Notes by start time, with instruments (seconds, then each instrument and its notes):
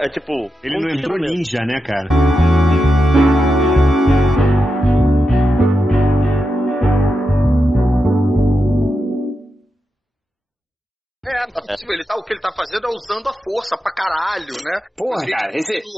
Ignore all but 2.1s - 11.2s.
Already playing: fingered electric bass D2, clean electric guitar D3 A3 C#4 F#4, synth keys C#4 E4 F#4 A4, accordion C#4 F#5 D6
2.37 fingered electric bass E2, clean electric guitar A3 C#4 F#4
2.67 clean electric guitar A3 C#4 F#4
2.84 fingered electric bass D2
3.14 clean electric guitar D3 A3 C#4 F#4, synth keys C#4 E4 F#4 A4
3.59 clean electric guitar A3 C#4 F#4
3.76 fingered electric bass C#2
4.07 fingered electric bass F#1, clean electric guitar D3 A3 C#4 F#4
4.36 fingered electric bass G1, clean electric guitar G3 B3 D4 F#4, synth keys B3 D4 F#4 A4
4.82 fingered electric bass G1, clean electric guitar B3 D4 F#4
4.99 fingered electric bass D2
5.28 fingered electric bass B1, clean electric guitar G3 B3 D4 F#4
5.58 fingered electric bass G2, synth keys B3 D4 F#4 A4
5.89 fingered electric bass G1, clean electric guitar G3 B3 D4 F#4
6.21 clean electric guitar G3 B3 D4 F#4
6.67 clean electric guitar B3 D4 F#4
6.81 fingered electric bass G1, clean electric guitar G3 B3 D4 F#4, synth keys B3 D4 F#4 A4
7.28 fingered electric bass G1, clean electric guitar B3 D4 F#4
7.44 fingered electric bass D2
7.74 fingered electric bass B1, clean electric guitar G3 B3 D4 F#4
8.03 fingered electric bass G2, synth keys A3 D4 F#4 A4
8.10 synth keys B3
8.34 fingered electric bass G1, clean electric guitar G3 B3 D4
8.38 clean electric guitar F#4
8.65 clean electric guitar G3 B3 D4 F#4
8.81 synth keys G4 E5
8.97 synth keys A4 F#5
9.11 clean electric guitar B3 D4 F#4, synth keys F#4 D5